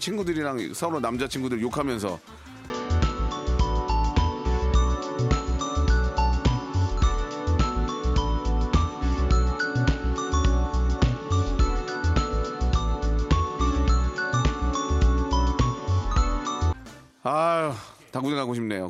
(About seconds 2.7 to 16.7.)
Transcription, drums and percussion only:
2.74 closed hi-hat
2.90 closed hi-hat
3.02 kick, snare, clap
3.31 closed hi-hat
3.47 closed hi-hat
3.59 kick, closed hi-hat
3.75 closed hi-hat
3.88 closed hi-hat
4.04 closed hi-hat
4.17 kick, snare, clap
4.45 open hi-hat
4.61 closed hi-hat
4.74 kick, closed hi-hat
4.90 closed hi-hat
5.02 closed hi-hat
5.19 closed hi-hat
5.31 kick, snare, clap
5.47 closed hi-hat
5.59 closed hi-hat
5.75 closed hi-hat
5.88 kick, closed hi-hat
6.04 closed hi-hat
6.17 closed hi-hat
6.33 closed hi-hat
6.45 kick, snare, clap
6.74 open hi-hat
6.89 closed hi-hat
7.02 kick, closed hi-hat
7.18 closed hi-hat
7.31 closed hi-hat
7.47 closed hi-hat
7.59 kick, snare, clap
7.88 closed hi-hat
8.04 closed hi-hat
8.16 kick, closed hi-hat
8.45 closed hi-hat
8.61 closed hi-hat
8.74 kick, snare, clap
9.02 open hi-hat
9.18 closed hi-hat
9.30 kick, closed hi-hat
9.47 closed hi-hat
9.59 closed hi-hat
9.75 closed hi-hat
9.88 kick, snare, clap
10.16 closed hi-hat
10.32 closed hi-hat
10.44 kick, closed hi-hat
10.74 closed hi-hat
10.90 closed hi-hat
11.02 kick, snare, clap
11.30 open hi-hat
11.46 closed hi-hat
11.59 kick, closed hi-hat
11.76 closed hi-hat
11.88 closed hi-hat
12.04 closed hi-hat
12.16 kick, snare, clap
12.32 closed hi-hat
12.45 closed hi-hat
12.61 closed hi-hat
12.73 kick, closed hi-hat
13.02 closed hi-hat
13.19 closed hi-hat
13.31 kick, snare, clap
13.47 closed hi-hat
13.59 open hi-hat
13.75 closed hi-hat
13.88 kick, closed hi-hat
14.04 closed hi-hat
14.16 closed hi-hat
14.33 closed hi-hat
14.45 kick, snare, clap
14.73 closed hi-hat
14.89 closed hi-hat
15.01 kick, closed hi-hat
15.18 closed hi-hat
15.31 closed hi-hat
15.47 closed hi-hat
15.59 kick, snare, clap
15.88 open hi-hat
16.03 closed hi-hat
16.16 kick, closed hi-hat
16.45 closed hi-hat
16.61 closed hi-hat

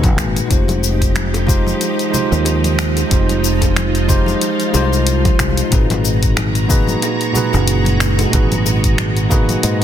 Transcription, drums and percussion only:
0.03 kick, closed hi-hat, high bongo, high conga, cabasa
0.18 finger snap, kick, cabasa
0.36 closed hi-hat, cabasa
0.51 kick, closed hi-hat, cabasa
0.68 closed hi-hat, high bongo, high conga, cabasa
0.84 cabasa
1.02 kick, closed hi-hat, cabasa
1.15 finger snap, closed hi-hat, high conga, cabasa
1.34 closed hi-hat, high bongo, cabasa
1.47 kick, low conga, cabasa
1.66 high conga, cabasa
1.81 closed hi-hat, high bongo, cabasa
1.99 closed hi-hat, cabasa
2.13 high conga, low conga, cabasa
2.32 cabasa
2.45 closed hi-hat, high bongo, cabasa
2.64 closed hi-hat, high conga, cabasa
2.79 finger snap, cabasa
2.97 closed hi-hat, high bongo, cabasa
3.11 kick, closed hi-hat, cabasa
3.29 closed hi-hat, high conga, cabasa
3.44 cabasa
3.61 kick, closed hi-hat, high bongo, cabasa
3.76 finger snap, closed hi-hat, high conga, cabasa
3.95 closed hi-hat, cabasa
4.09 kick, high bongo, low conga, cabasa
4.26 high conga, cabasa
4.41 closed hi-hat, cabasa
4.60 closed hi-hat, cabasa
4.74 high bongo, high conga, cabasa
4.93 cabasa
5.07 closed hi-hat, cabasa
5.25 kick, closed hi-hat, high bongo, high conga, cabasa
5.39 finger snap, kick, cabasa
5.57 closed hi-hat, cabasa
5.72 kick, closed hi-hat, cabasa
5.90 closed hi-hat, high bongo, high conga, cabasa
6.05 cabasa
6.23 kick, closed hi-hat, cabasa
6.37 finger snap, closed hi-hat, high bongo, high conga, cabasa
6.55 closed hi-hat, cabasa
6.70 kick, low conga, cabasa
6.87 high conga, cabasa
7.02 closed hi-hat, high bongo, cabasa
7.21 closed hi-hat, cabasa
7.35 high conga, low conga, cabasa
7.53 high bongo, cabasa
7.68 closed hi-hat, cabasa
7.85 closed hi-hat, high conga, cabasa
8.00 finger snap, cabasa
8.19 closed hi-hat, high bongo, cabasa
8.33 kick, closed hi-hat, cabasa
8.52 closed hi-hat, high conga, cabasa
8.66 high bongo, cabasa
8.84 kick, closed hi-hat, cabasa
8.98 finger snap, closed hi-hat, high conga, cabasa
9.17 closed hi-hat, cabasa
9.31 kick, high bongo, low conga, cabasa
9.49 closed hi-hat, high conga, cabasa
9.63 closed hi-hat, cabasa

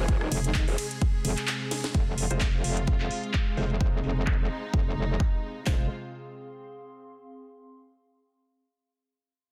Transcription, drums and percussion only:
0.08 kick, closed hi-hat
0.21 cross-stick
0.32 open hi-hat, ride
0.44 closed hi-hat
0.54 kick, clap, closed hi-hat
0.68 open hi-hat
0.78 open hi-hat, ride
0.91 closed hi-hat
1.01 kick, closed hi-hat
1.25 open hi-hat, ride
1.37 clap, closed hi-hat
1.47 clap, closed hi-hat
1.71 snare, open hi-hat, ride
1.84 snare, closed hi-hat
1.94 kick, closed hi-hat
2.18 open hi-hat
2.31 closed hi-hat
2.40 kick, clap, closed hi-hat
2.64 open hi-hat
2.77 closed hi-hat
2.87 kick, closed hi-hat
3.00 clap
3.11 open hi-hat
3.24 closed hi-hat
3.33 kick, clap, closed hi-hat
3.57 open hi-hat
3.70 closed hi-hat
3.81 kick
4.04 open hi-hat
4.17 closed hi-hat
4.27 kick, clap
4.40 open hi-hat
4.50 open hi-hat
4.74 kick
4.97 open hi-hat
5.09 clap
5.20 kick, clap
5.66 kick, snare, clap

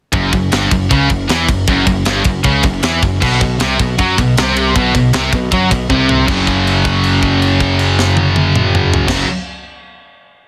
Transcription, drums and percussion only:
0.13 kick, ride
0.33 kick, ride
0.52 snare, ride
0.71 kick, ride
0.91 kick, ride
1.10 kick, ride
1.29 snare, ride
1.49 kick, ride
1.67 kick, ride
1.87 kick, ride
2.05 snare, ride
2.24 kick, ride
2.44 kick, ride
2.63 kick, ride
2.83 snare, ride
3.02 kick, ride
3.22 kick, crash
3.41 kick, ride
3.60 snare, ride
3.79 kick, ride
3.98 kick, ride
4.18 kick, ride
4.37 snare, ride
4.57 ride
4.76 kick, ride
4.95 kick, ride
5.13 snare, ride
5.33 kick, ride
5.52 kick, ride
5.71 kick, ride
5.90 kick
6.09 floor tom
6.28 kick, crash
6.47 kick, crash
6.67 crash
6.85 kick, crash
7.04 crash
7.22 kick, crash
7.42 crash
7.60 kick, crash
7.79 crash
7.99 snare
8.17 high tom
8.36 high tom
8.55 mid tom
8.75 mid tom
8.94 floor tom
9.08 kick, snare, crash

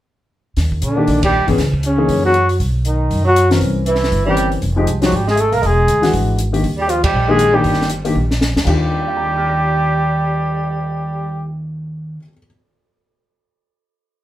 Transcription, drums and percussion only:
0.57 kick, snare, open hi-hat
0.72 kick
0.82 closed hi-hat
1.07 kick, open hi-hat
1.23 kick, ride
1.48 kick, open hi-hat
1.58 kick, snare, open hi-hat
1.73 kick
1.83 closed hi-hat
2.09 kick, open hi-hat
2.34 closed hi-hat
2.49 open hi-hat
2.60 kick, open hi-hat
2.85 closed hi-hat
3.11 kick, open hi-hat
3.36 closed hi-hat
3.51 snare, open hi-hat
3.61 kick, open hi-hat
3.86 closed hi-hat
3.95 snare
4.03 snare
4.12 kick, open hi-hat
4.37 closed hi-hat
4.52 open hi-hat
4.62 kick, open hi-hat
4.87 closed hi-hat
5.02 snare, open hi-hat
5.12 kick, open hi-hat
5.28 snare
5.37 closed hi-hat
5.52 open hi-hat
5.63 kick, open hi-hat
5.88 closed hi-hat
6.03 snare, open hi-hat
6.13 kick, open hi-hat
6.38 closed hi-hat
6.54 open hi-hat
6.64 kick, open hi-hat
6.89 closed hi-hat
7.04 kick, ride
7.39 closed hi-hat
7.64 kick, open hi-hat
7.73 snare
7.82 snare
7.89 closed hi-hat
8.05 open hi-hat
8.31 snare
8.41 snare
8.57 snare
8.67 kick, crash
8.82 cymbal swell

